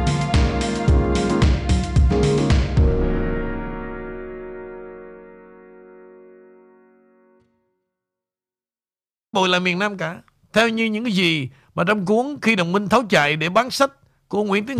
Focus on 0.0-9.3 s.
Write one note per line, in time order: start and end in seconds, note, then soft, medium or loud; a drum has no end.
0.00 0.30 F3 medium
0.00 0.31 G#3 medium
0.00 0.31 A#3 medium
0.00 0.31 C#4 medium
0.00 2.77 F4 medium
0.00 0.31 G#4 loud
0.00 2.77 F5 medium
0.07 open hi-hat medium
0.07 low conga medium
0.21 closed hi-hat medium
0.34 0.85 D#3 medium
0.34 0.85 G#3 medium
0.34 0.85 A#3 medium
0.34 0.85 C#4 medium
0.34 0.85 G#4 medium
0.34 kick loud
0.34 snare loud
0.34 closed hi-hat soft
0.61 open hi-hat medium
0.76 closed hi-hat medium
0.88 1.26 D#3 medium
0.88 1.26 G#3 medium
0.88 1.26 A#3 medium
0.88 1.26 C#4 medium
0.88 1.26 F4 medium
0.88 kick loud
0.88 closed hi-hat medium
1.15 open hi-hat medium
1.15 high conga medium
1.29 1.38 D#3 medium
1.29 1.38 G#3 medium
1.29 1.38 A#3 medium
1.29 1.38 C#4 medium
1.29 1.38 F4 medium
1.29 closed hi-hat medium
1.42 kick loud
1.42 snare loud
1.42 closed hi-hat soft
1.69 kick medium
1.69 open hi-hat medium
1.69 high conga medium
1.83 closed hi-hat medium
1.83 high conga medium
1.96 kick loud
1.96 closed hi-hat medium
2.10 2.34 D#3 medium
2.10 2.34 G#3 medium
2.10 2.34 A#3 medium
2.10 2.34 C#4 medium
2.10 2.34 G#4 medium
2.10 snare soft
2.10 high conga medium
2.23 open hi-hat medium
2.23 low conga medium
2.38 2.51 D#3 medium
2.38 2.51 G#3 medium
2.38 2.51 A#3 medium
2.38 2.51 C#4 medium
2.38 2.52 F4 medium
2.38 open hi-hat medium
2.50 kick loud
2.50 snare loud
2.50 closed hi-hat medium
2.76 7.36 F#3 medium
2.76 7.37 A#3 medium
2.76 7.37 C#4 medium
2.76 7.38 D#4 medium
2.76 7.39 A#4 medium
2.76 kick loud
2.76 impact medium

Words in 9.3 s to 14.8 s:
bội lại miền Nam cả. Theo như những cái gì mà trong cuốn Khi đồng minh tháo chạy để bán sách, Của Nguyễn Tiến